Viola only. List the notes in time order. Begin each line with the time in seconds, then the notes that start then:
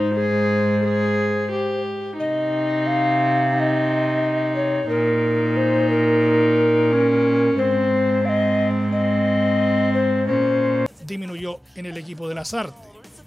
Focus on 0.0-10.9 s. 0.15 G#4
0.84 G#4
1.52 G4
2.19 D#4
3.55 D#4
4.90 D#4
6.92 C#4
7.58 C4
8.25 C4
8.92 C4
10.28 C#4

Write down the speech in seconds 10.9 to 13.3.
disminuyó en el equipo de las artes.